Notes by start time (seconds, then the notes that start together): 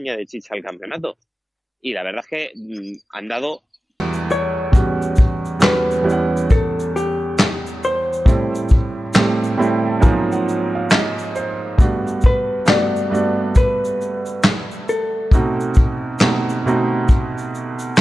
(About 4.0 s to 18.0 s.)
Already playing: E2 G3 A3 B3 D4 E4 F#4
4.13 shaker
4.30 C#5, shaker
4.72 E2 G3 B3 C#4 F#4, kick, closed hi-hat, shaker
5.02 shaker
5.16 kick, shaker
5.45 shaker
5.59 E2 G3 B3 C#4 F#4, snare, clap, closed hi-hat, shaker
5.64 B4
5.91 shaker
6.02 E2 G3 B3 C#4 E4
6.09 F#5, shaker
6.37 shaker
6.50 A4, kick, closed hi-hat, shaker
6.80 shaker
6.96 G4, shaker
7.38 snare, clap, closed hi-hat, shaker
7.66 shaker
7.83 C5, shaker
8.13 shaker
8.25 A2 G3 A3 C4 E4, kick, closed hi-hat, shaker
8.55 shaker
8.68 kick, shaker
9.13 A2 G3 A3 C4, snare, clap, closed hi-hat, shaker
9.17 G4
9.44 shaker
9.57 A2 G3 A3 C4 E4 B5
9.62 shaker
9.86 A5
10.00 G#2 F3 F#3 A#3 B3 D#4 G#5, kick, closed hi-hat, shaker
10.08 C4
10.32 F#5, shaker
10.49 shaker
10.75 F5
10.90 D#5, snare, clap, closed hi-hat, shaker
11.18 shaker
11.35 C5, shaker
11.78 G2 A3 B3 D4 F#4, kick, closed hi-hat, shaker
12.07 shaker
12.21 kick, shaker
12.26 B4
12.66 G2 A3 B3 D4 F#4 D5, snare, clap, closed hi-hat, shaker
12.96 shaker
13.10 G2 A3 B3 D4 F#4
13.14 shaker
13.55 B4, kick, closed hi-hat, shaker
13.85 shaker
14.01 shaker
14.26 shaker
14.43 snare, clap, closed hi-hat, shaker
14.71 shaker
14.88 A4, shaker
15.31 B2 A3 C4 D#4 F#4, kick, closed hi-hat, shaker
15.60 shaker
15.74 kick, shaker
16.19 B2 A3 C4, snare, clap, closed hi-hat, shaker
16.23 D#4 F#4
16.49 shaker
16.66 B2 A3 C4 D#4 F#4, shaker
17.08 kick, closed hi-hat, shaker
17.38 shaker
17.55 shaker
17.79 shaker
17.96 closed hi-hat, shaker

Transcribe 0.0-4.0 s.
añade chicha al campeonato. Y la verdad es que mm, han dado